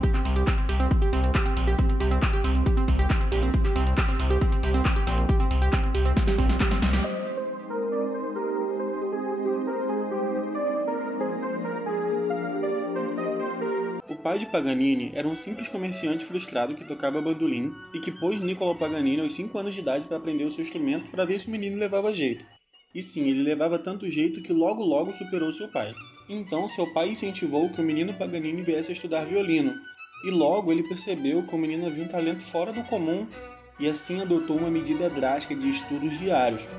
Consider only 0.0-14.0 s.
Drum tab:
HH |xxoxxxoxxxoxxxox|xxoxxxoxxxoxxxox|xxoxxxoxxxoxxxox|xxoxxxoxxxoxxxox|
CP |-x--x-------x---|----x-------x---|-x--x-------x---|----x-------x---|
SD |----------------|----------------|----------------|--------oo-ooooo|
BD |o---o---o---o---|o---o---o-o-o---|o---o---o---o---|o---o---o-o-o---|

HH |----------------|----------------|----------------|----------------|
CP |----------------|----------------|----------------|----------------|
SD |----------------|----------------|----------------|----------------|
BD |----------------|----------------|----------------|----------------|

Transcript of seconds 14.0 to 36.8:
O pai de Paganini era um simples comerciante frustrado que tocava bandolim e que pôs Niccolo Paganini aos 5 anos de idade para aprender o seu instrumento para ver se o menino levava jeito. E sim, ele levava tanto jeito que logo logo superou seu pai. Então seu pai incentivou que o menino Paganini viesse a estudar violino, e logo ele percebeu que o menino havia um talento fora do comum e assim adotou uma medida drástica de estudos diários,